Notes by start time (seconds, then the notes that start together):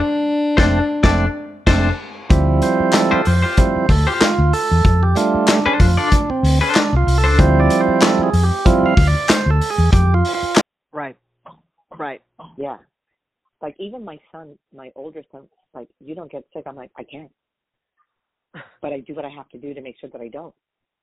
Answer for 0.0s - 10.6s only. Already playing: D4
0.57 F1 A3 C4 D4 A4 C5, kick, snare
1.03 F1 A3 C4 D4 A4 D5, kick, snare
1.67 F1 A3 C4 D4 A4 C5, kick, snare, crash
2.30 D2 F3 G3 C4 E4, kick, closed hi-hat
2.62 C5, closed hi-hat
2.80 muted fingered electric bass stroke
2.93 A4, snare, clap, closed hi-hat
3.11 F4 G4 C5, muted fingered electric bass stroke
3.25 F2 C5, open hi-hat
3.42 F4 G4 C5
3.57 F3 G3 C4 E4, kick, closed hi-hat
3.76 muted fingered electric bass stroke
3.89 D2 A4, kick, open hi-hat
4.07 F4 G4 C5
4.21 F4, muted fingered electric bass stroke, snare, clap, closed hi-hat
4.38 D2
4.53 A4, open hi-hat
4.71 E2
4.85 F2, kick, closed hi-hat
5.03 G4
5.15 G3 A3 D4 F4, closed hi-hat
5.34 muted fingered electric bass stroke
5.48 D4, snare, clap, closed hi-hat
5.66 D4 A4 C5, muted fingered electric bass stroke
5.80 F2 F4, kick, open hi-hat
5.97 D4 A4 D5
6.12 D4, kick, closed hi-hat
6.30 C4, muted fingered electric bass stroke
6.43 D2, open hi-hat
6.61 D4 A4 C5
6.75 D4, snare, clap, closed hi-hat
6.93 C2 F4
7.07 C2, open hi-hat
7.18 A4
7.24 C#2 D4 A4 C5
7.38 D2 F3 G3 C4 E4 C5, kick, closed hi-hat
7.60 D5
7.70 closed hi-hat
7.81 C5
7.88 muted fingered electric bass stroke
8.02 A4, snare, clap, closed hi-hat
8.19 muted fingered electric bass stroke
8.23 G#4
8.33 F2, open hi-hat
8.44 G4
8.65 F3 G3 C4 E4 F4, kick, closed hi-hat
8.83 F5, muted fingered electric bass stroke
8.97 D2, kick, open hi-hat
9.07 D5
9.28 C5, muted fingered electric bass stroke, snare, clap, closed hi-hat
9.46 D2
9.50 A4
9.61 open hi-hat
9.70 G#4
9.78 E2
9.92 F2 G4, kick, closed hi-hat
10.14 F4
10.25 open hi-hat
10.35 F4
10.43 muted fingered electric bass stroke
10.56 snare, clap, closed hi-hat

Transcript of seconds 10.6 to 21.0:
Right. Right. Yeah. Like even my son, my older son, like, you don't get sick. I'm like, I can't. But I do what I have to do to make sure that I don't.